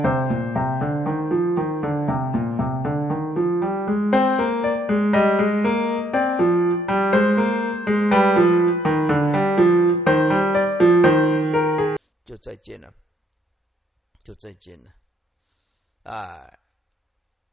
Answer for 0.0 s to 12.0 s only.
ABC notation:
X:1
M:4/4
L:1/16
Q:1/4=60
K:Cm
V:1 name="Grand piano"
c12- c2 z2 | c2 d2 e4 d4 c4 | =B8 c2 d2 c2 _B A |]
V:2 name="Grand piano" clef=bass
C, B,, C, D, E, F, E, D, C, B,, C, D, E, F, G, A, | C B,2 A, G, A, B,2 C F,2 G, A, B,2 A, | G, F,2 E, D, G, F,2 E, G,2 F, E,4 |]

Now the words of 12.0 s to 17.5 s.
就再见了，就再见了。啊，